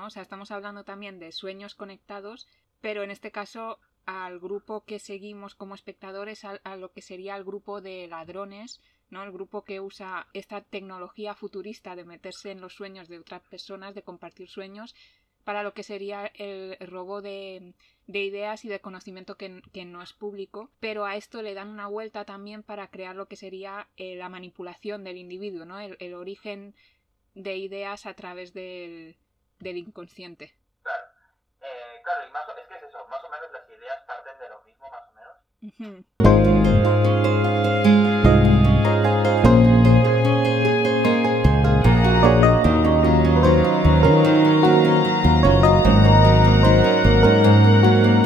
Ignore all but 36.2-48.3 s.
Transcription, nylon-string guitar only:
Already playing: C#4 F#4 A#4
36.24 G#3
36.44 F4
36.64 C5
36.85 F4
37.04 C#4
37.24 C5
37.44 F4
37.64 C5
37.84 G#3
38.04 F4
38.25 C5
38.45 F4
38.64 C#4
38.85 C5
39.04 F4
39.25 C5
39.44 A#3
39.64 G#4
39.85 C5
40.04 G#4
40.25 C#4
40.45 C5
40.65 G#4
40.85 C5
41.05 A#3
41.24 G#4
41.44 C5
41.64 G#4
41.84 A#2
42.04 F#4
42.24 D4
42.44 F#4
42.64 D#3
42.84 C#4
43.04 F#3
43.24 C#4
43.44 F#3
43.64 F4
43.84 C#4
44.04 F4
44.25 D#3
44.45 C#4
44.65 F#3
44.85 C#4
45.05 F#3
45.24 F4
45.45 C#4
45.65 F4
45.85 G#2
46.05 A#3
46.25 F#3
46.44 A#3
46.64 F#3
46.84 C#4
47.04 A#3
47.24 C#4
47.44 G#2
47.64 A#3
47.84 F#3
48.04 A#3

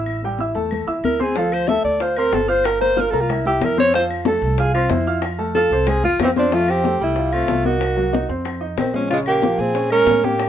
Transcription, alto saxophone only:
1.05 A#4
1.22 G#4
1.38 A4
1.53 C5
1.68 E5
1.84 D5
2.02 C5
2.18 A#4
2.34 A4
2.49 C5
2.66 A#4
2.81 C5
3.00 A#4
3.10 A4
3.21 F4
3.32 E4
3.47 G4
3.65 A#4
3.80 C#5
3.95 C5
4.28 A4
4.60 G#4
4.74 F4
4.91 E4
5.55 A4
5.88 G#4
6.05 F4
6.25 C4
6.39 D4
6.54 F4
6.70 G4
7.04 E4
7.33 F4
7.66 F#4
8.79 C4
8.96 C#4
9.10 F4
9.27 G4
9.59 G#4
9.92 A#4
10.25 G4

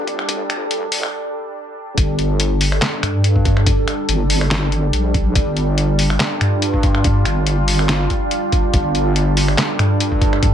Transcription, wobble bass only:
0.07 G1
0.66 F#1
0.92 G1
1.98 G1
3.03 G2
4.09 G1
4.93 A#1
5.36 G1
6.41 G2
7.26 G1
8.74 G1
9.79 G2

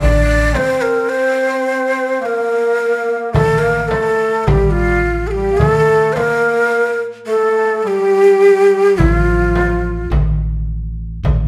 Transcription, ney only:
0.00 D5
0.56 C5
0.82 A#4
1.09 C5
2.22 A#4 C5
3.33 A4
3.59 A#4
3.88 A4
4.44 G4 A4
4.71 F4
5.27 G4 A4
5.57 A4
6.13 C5
6.17 A#4
7.27 A4
7.83 A4
7.87 G4
8.98 E4
9.12 F4

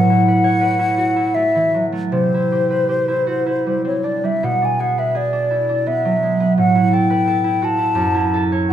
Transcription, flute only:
Already playing: F#5
1.35 E5
2.12 C5
3.86 C#5
4.05 D5
4.25 E5
4.44 F#5
4.65 G#5
4.80 F#5
4.99 E5
5.17 D5
5.87 E5
6.58 F#5
6.94 G5
7.65 A5
8.69 F#5

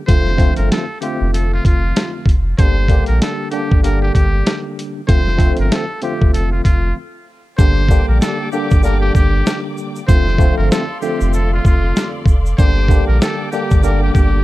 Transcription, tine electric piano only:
0.07 F2 D3 F3 A3 C4 F4
0.37 F2 D3 F3 A3 C4 F4
1.01 F2 D3 F3 A3 C4 F4
2.58 D3 G3 A#3 D4 G4
2.89 D3 G3 A#3 D4 G4
3.52 D3 G3 A#3 D4 G4
3.83 D3 G3 A#3 D4 G4
5.07 F2 D3 F3 A3 C4 F4
5.37 F2 D3 F3 A3 C4 F4
6.02 F2 D3 F3 A3 C4 F4
7.58 D3 G3 A#3 D4 G4
7.89 D3 G3 A#3 D4 G4
8.52 D3 G3 A#3 D4 G4
8.83 D3 G3 A#3 D4 G4
10.07 F2 D3 F3 A3 C4 F4
10.37 F2 D3 F3 A3 C4 F4
11.01 F2 D3 F3 A3 C4 F4
12.58 D3 G3 A#3 D4 G4
12.89 D3 G3 A#3 D4 G4
13.52 D3 G3 A#3 D4 G4
13.83 D3 G3 A#3 D4 G4

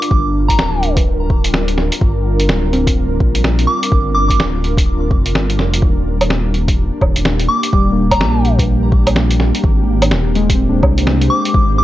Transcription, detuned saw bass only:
0.11 G1
0.59 D1
2.01 G1
2.49 D1
3.20 A#1
3.92 G1
4.40 D1
5.11 F1
5.35 G1
5.59 F1
5.82 D#1
7.01 D#1
7.73 D#1
8.21 A#1
9.64 G#1
10.12 D#1
10.83 C2
11.54 G#1

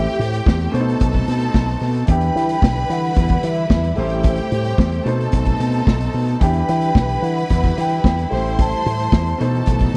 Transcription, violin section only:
Already playing: G4 G5
0.74 A4 A5
2.09 B4 B5
3.98 G4 G5
5.06 A4 A5
6.42 B4 B5
8.32 C5 C6
9.40 A4 A5

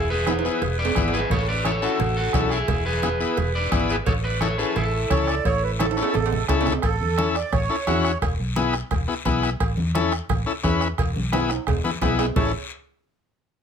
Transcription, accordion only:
5.11 C#5
5.28 D5
5.45 C#5
5.63 B4
5.81 A4
6.84 A4
7.36 D5
7.52 C#5
12.37 C#5

